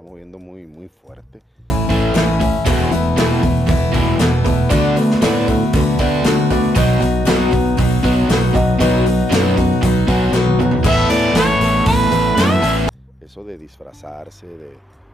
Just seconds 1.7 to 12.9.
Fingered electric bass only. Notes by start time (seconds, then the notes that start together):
Already playing: A1
1.90 A1
2.14 A1
2.67 E1
2.91 E1
3.16 E1
3.43 E1
3.69 E1
3.95 E1
4.19 E1
4.46 E1
4.71 D2
5.22 A2
5.74 D2
5.99 D2
6.24 D2
6.76 B1
7.01 B1
7.27 B1
7.53 B1
7.79 B1
8.04 B1
8.29 B1
8.55 B1
8.81 B1
9.30 F#2
9.83 B1
10.08 B1
10.32 B1
10.84 A1
11.09 A2
11.34 A1
11.60 A1
11.86 A1
12.11 A1
12.37 F#2
12.62 A1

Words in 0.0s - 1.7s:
moviendo muy, muy fuerte,